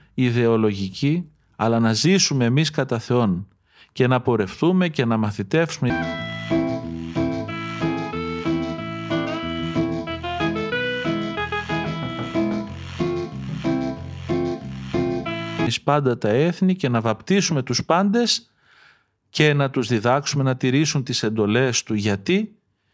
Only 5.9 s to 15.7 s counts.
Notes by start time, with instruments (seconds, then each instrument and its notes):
Already playing: fingered electric bass E2, nylon-string guitar A3 C4 E4, alto saxophone G5
6.02 alto saxophone E5, short guiro
6.18 fingered electric bass A1, long guiro
6.50 nylon-string guitar A3 C4 E4, high conga, short guiro
6.67 low conga, short guiro
6.83 fingered electric bass E2, long guiro
7.15 fingered electric bass E1, nylon-string guitar A3 C4 E4, high conga, low conga, short guiro
7.31 fingered electric bass G#1, short guiro
7.48 fingered electric bass A1, alto saxophone E4, long guiro
7.80 nylon-string guitar A3 C4 E4, alto saxophone G#4, high conga, short guiro
7.97 short guiro
8.12 fingered electric bass E2, alto saxophone A4, long guiro
8.45 fingered electric bass E2, nylon-string guitar A3 C4 E4, alto saxophone E4, high conga, short guiro
8.62 short guiro
8.78 fingered electric bass A1, alto saxophone E4, long guiro
9.10 nylon-string guitar A3 C4 E4, alto saxophone D4, high conga, short guiro
9.27 alto saxophone E4, short guiro
9.42 fingered electric bass E2, long guiro
9.59 high conga
9.75 fingered electric bass E2, nylon-string guitar A3 C4 E4, high conga, low conga, short guiro
9.92 short guiro
10.07 fingered electric bass E1, alto saxophone E4, long guiro
10.24 alto saxophone F4
10.40 nylon-string guitar G#3 B3 E4, alto saxophone G#4, high conga, short guiro
10.55 alto saxophone A4, short guiro
10.72 fingered electric bass B1, alto saxophone B4, long guiro
11.04 fingered electric bass B1, nylon-string guitar G#3 B3 E4, alto saxophone E4, high conga, short guiro
11.21 short guiro
11.37 fingered electric bass E1, alto saxophone G#4, long guiro
11.52 alto saxophone G#4
11.69 nylon-string guitar G#3 B3 E4, alto saxophone G#4, high conga, short guiro
11.85 alto saxophone E4, high conga, short guiro
12.02 fingered electric bass B1, low conga, long guiro
12.19 low conga
12.34 fingered electric bass B1, nylon-string guitar G#3 B3 E4, short guiro
12.51 low conga, short guiro
12.67 fingered electric bass F1, long guiro
12.99 nylon-string guitar A3 C4 F4, high conga, short guiro
13.16 short guiro
13.32 fingered electric bass C2, long guiro
13.48 high conga
13.64 fingered electric bass C2, nylon-string guitar A3 C4 E4, high conga, short guiro
13.81 short guiro
13.97 fingered electric bass F1, long guiro
14.29 nylon-string guitar A3 C4 F4, high conga, short guiro
14.45 short guiro
14.61 fingered electric bass C2, long guiro
14.93 fingered electric bass C2, nylon-string guitar A3 C4 F4, high conga, low conga, short guiro
15.10 short guiro
15.26 fingered electric bass A1, alto saxophone E4, long guiro
15.58 nylon-string guitar A3 C4 E4, alto saxophone G#4, high conga, short guiro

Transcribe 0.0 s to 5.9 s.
ιδεολογική, αλλά να ζήσουμε εμείς κατά Θεόν και να πορευτούμε και να μαθητεύσουμε